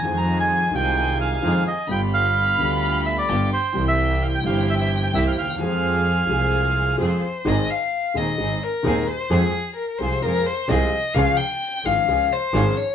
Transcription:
X:1
M:4/4
L:1/16
Q:1/4=130
K:Fm
V:1 name="Bandoneon"
a b2 a3 g4 f4 e2 | g2 f8 =e =d3 c2- | c =e3 f g f2 e e2 g e f f2- | f12 z4 |
[K:Ab] z16 | z16 | z16 |]
V:2 name="Violin"
a16 | =b12 g4 | g16 | a12 c4 |
[K:Ab] e2 f4 e4 B4 c2 | A4 B2 c2 B2 c2 e4 | f2 g4 f4 c4 d2 |]
V:3 name="String section"
[EFA]6 [EFA]6 [EFA]2 z2 | [=B,FG]6 [B,FG]6 [B,FG]2 z2 | [C=EG]6 [CEG]6 [CEG]2 z2 | [CFA]6 [CFA]6 [CFA]2 z2 |
[K:Ab] [CEA]2 z4 [CEA]2 [CEA]2 z2 [CEA]2 z2 | [CFA]2 z4 [CFA]2 [CFA]2 z2 [CFA]2 z2 | [DFA]2 z4 [DFA]2 [DFA]2 z2 [DFA]2 z2 |]
V:4 name="Grand piano" clef=bass
[F,,E,F,A,CF]6 [C,,C,E,A,CF]6 [F,,E,F,A,CF]2 z2 | [G,,,G,,=D,G,=B,F]6 [=D,,D,G,B,F]6 [G,,,G,,D,G,B,F]2 z2 | [C,,C,=E,G,CG]6 [G,,,G,,E,G,CG]6 [C,,C,E,G,CG]2 z/2 =D,,/2 _E,,/2 =E,,/2 | [F,,F,A,CA]6 [C,,C,F,A,CA]6 [F,,F,A,CA]2 z2 |
[K:Ab] [A,,,A,,E,A,CA]2 z4 [E,,,E,,E,A,CA]2 [A,,,A,,E,A,CA]2 z2 [E,,,E,,E,A,CA]2 z2 | [F,,F,A,CA]2 z4 [C,,C,F,A,CA]2 [F,,F,A,CA]2 z2 [C,,C,F,A,CA]2 z2 | [D,,D,F,A,DA]2 z4 [A,,,A,,F,A,DA]2 [D,,D,F,A,DA]2 z2 [A,,,A,,F,A,DA]2 z2 |]
V:5 name="Double bass" clef=bass
F,,6 C,,6 F,,2 z2 | G,,,6 =D,,6 G,,,2 z2 | C,,6 G,,,6 C,,2 E,,2 | F,,6 C,,6 F,,2 z2 |
[K:Ab] A,,,2 z4 E,,2 A,,,2 z2 E,,2 z2 | F,,2 z4 C,,2 F,,2 z2 C,,2 z2 | D,,2 z4 A,,,2 D,,2 z2 A,,,2 z2 |]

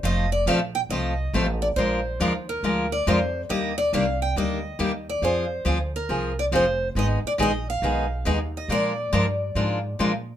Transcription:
X:1
M:4/4
L:1/16
Q:"Swing" 1/4=139
K:Fdor
V:1 name="Steel-string acoustic guitar"
e2 d2 f2 g2 e6 d2 | c6 B4 d2 c3 z | e2 d2 f2 g2 e6 d2 | c6 B4 d2 c3 z |
e2 d2 e2 f8 e2 | d12 z4 |]
V:2 name="Steel-string acoustic guitar"
[F,=A,CF=A]2 z2 [F,A,CFA]2 z2 [F,A,CFA]2 z2 [F,A,CFA]2 z2 | [F,A,DFB]2 z2 [F,A,DFB]2 z2 [F,A,DFB]2 z2 [F,A,DFB]2 z2 | [E,G,B,DG]2 z2 [E,G,B,DG]2 z2 [E,G,B,DG]2 z2 [E,G,B,DG]2 z2 | [F,CFA]2 z2 [F,CFA]2 z2 [F,CFA]2 z2 [F,CFA]2 z2 |
[E,A,_CEA]2 z2 [E,A,CEA]2 z2 [E,A,CEA]2 z2 [E,A,CEA]2 z2 | [F,A,DFB]2 z2 [F,A,DFB]2 z2 [F,A,DFB]2 z2 [F,A,DFB]2 z2 |]
V:3 name="Upright bass" clef=bass
F,,,4 B,,,4 C,,4 =A,,,4 | B,,,4 E,,4 D,,4 F,,4 | E,,4 C,,4 D,,4 E,,4 | F,,4 D,,4 C,,4 F,,,4 |
A,,,2 z2 B,,,4 _C,,4 E,,4 | B,,4 G,,4 A,,4 B,,4 |]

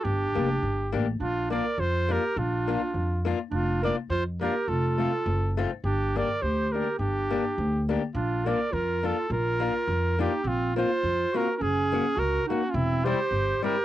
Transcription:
X:1
M:2/4
L:1/16
Q:"Swing" 1/4=104
K:Gm
V:1 name="Trumpet"
G6 z2 | [K:Bb] F2 d2 c2 B2 | F6 z2 | F2 d2 c2 B2 |
A6 z2 | G2 d2 c2 B2 | G6 z2 | F2 d2 B2 A2 |
B6 G2 | [K:Bbm] F2 c4 B3/2 B/2 | A4 B2 G3/2 F/2 | =E2 c4 B2 |]
V:2 name="Clarinet"
D6 z2 | [K:Bb] D2 B2 F2 G2 | D6 z2 | D2 B2 F2 G2 |
F6 z2 | D2 B2 G2 G2 | D6 z2 | D2 B2 F2 F2 |
F6 E2 | [K:Bbm] C2 F4 G3/2 G/2 | D4 G2 E3/2 D/2 | C2 =G4 G2 |]
V:3 name="Steel-string acoustic guitar"
z2 [B,DG]2 z2 [B,DG]2 | [K:Bb] z2 [B,DF]2 z2 [B,DF]2 | z2 [B,DF]2 z2 [B,DF]2 | z2 [B,DF]2 z2 [B,DF]2 |
z2 [A,CF]2 z2 [A,CF]2 | z2 [B,DG]2 z2 [B,DG]2 | z2 [B,DG]2 z2 [B,DG]2 | z2 [B,DF]2 z2 [B,DF]2 |
z2 [B,DF]2 z2 [B,DF]2 | [K:Bbm] z2 [B,CF]2 z2 [B,CF]2 | z2 [B,DG]2 z2 [B,DG]2 | z2 [=G,C=E]2 z2 [G,CE]2 |]
V:4 name="Upright bass" clef=bass
G,,,2 F,,,2 G,,,2 A,,,2 | [K:Bb] B,,,4 F,,4 | B,,,4 F,,4 | F,,,4 F,,4 |
F,,,4 _G,,,4 | G,,,4 D,,4 | G,,,4 D,,4 | B,,,4 F,,4 |
B,,,4 F,,4 | [K:Bbm] B,,,4 F,,2 z2 | G,,,4 D,,2 z2 | =E,,,4 =G,,,2 z2 |]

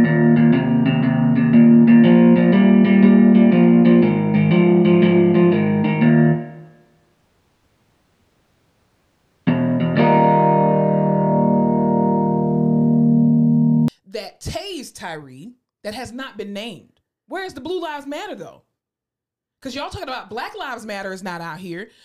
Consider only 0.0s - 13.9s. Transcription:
X:1
M:4/4
L:1/8
Q:"Swing" 1/4=121
K:Eb
V:1 name="Clean electric guitar" clef=bass
[E,,B,,] [E,,B,,] [E,,C,] [E,,C,] [E,,C,] [E,,C,] [E,,B,,] [E,,B,,] | [B,,F,] [B,,F,] [B,,G,] [B,,G,] [B,,G,] [B,,G,] [B,,F,] [B,,F,] | [A,,E,] [A,,E,] [A,,F,] [A,,F,] [A,,F,] [A,,F,] [A,,E,] [A,,E,] | [E,,B,,] z6 z |
z6 [=E,,=B,,] [E,,B,,] | [E,,B,,E,G,B,E]8- | [E,,B,,E,G,B,E]8 |]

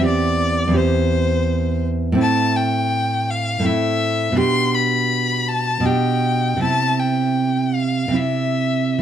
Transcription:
X:1
M:3/4
L:1/8
Q:1/4=82
K:C
V:1 name="Violin"
d2 c3 z | [K:Am] a g2 f e2 | c' b2 a g2 | a g2 f e2 |]
V:2 name="Nylon-string guitar"
[E,,CG]2 [E,,CG]4 | [K:Am] [A,,CE]4 [A,,CE]2 | [B,,DG]4 [B,,DG]2 | [C,CE]4 [C,CE]2 |]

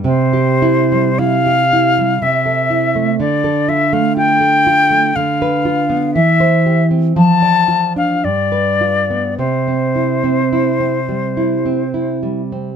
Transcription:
X:1
M:3/4
L:1/16
Q:1/4=57
K:C
V:1 name="Flute"
c4 f4 e4 | d2 e f g4 f4 | e3 z a3 f d4 | c8- c2 z2 |]
V:2 name="Nylon-string guitar"
C, G E G, E G E G, C, A E A, | D, A F A, F A F A, D, B F B, | E, c G C F, d F D G,, B F B, | C, C E C E C G, E C E G, C |]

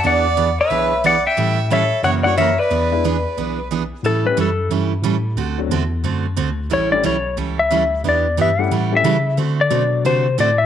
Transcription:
X:1
M:4/4
L:1/16
Q:"Swing" 1/4=180
K:Amix
V:1 name="Electric slide guitar"
[df]6 [ce]6 [df]2 [eg]2- | [eg]4 [ce]4 [cf]2 [df]2 [ce]2 [Bd]2- | [Bd]12 z4 | A2 B2 A4 z8 |
z16 | c2 d2 c4 z2 e6 | d4 e2 f4 e6 | z2 d6 =c4 d2 e2 |]
V:2 name="Fiddle"
d6 B6 d2 e2- | e4 A4 c2 c2 ^A2 B2- | B12 z4 | z16 |
z16 | z16 | z16 | z16 |]
V:3 name="Steel-string acoustic guitar"
[E,B,D^G]2 z2 [E,B,DG] z3 [E,B,DG]2 z2 [E,B,DG] z3 | [E,G,CEA]2 z2 [E,G,CEA] z3 [C,E,^A,CF]2 z2 [C,E,A,CF] z3 | [E,B,D^G]2 z2 [E,B,DG] z3 [E,B,DG]2 z2 [E,B,DG] z3 | [E,G,CEA]2 z2 [E,G,CEA] z3 [E,G,CEA]2 z2 [E,G,CEA] z3 |
[D,A,=CFA]2 z2 [D,A,CFA] z3 [D,A,CFA]2 z2 [D,A,CFA] z3 | [E,G,CEA]2 z2 [E,G,CEA] z3 [E,G,CEA]2 z2 [E,G,CEA] z3 | [E,B,DG]2 z2 [E,B,DG] z3 [E,G,CEA]2 z2 [E,G,CEA] z3 | [D,A,=CFA]2 z2 [D,A,CFA] z3 [D,A,CFA]2 z2 [D,A,CFA] z3 |]
V:4 name="Upright piano"
z16 | z8 z2 [G,^A,EF]2 z4 | z2 [^G,B,DE]2 z12 | z2 [G,A,CEG]2 z12 |
z2 [F,A,=CDF]2 z12 | z2 [G,A,CEG]2 z12 | z6 [G,A,CEG]2 z2 [G,A,CEG]2 z4 | z4 [F,A,DF=c]6 z6 |]
V:5 name="Tine electric piano" clef=bass
E,,8 B,,,8 | A,,8 F,,8 | E,,8 B,,,8 | A,,2 A,,2 F,,4 G,,4 A,,4 |
D,,4 E,,4 F,,4 D,,4 | A,,,4 B,,,4 C,,4 D,,4 | E,,4 G,,4 A,,4 C,4 | D,4 B,,4 =C,4 A,,4 |]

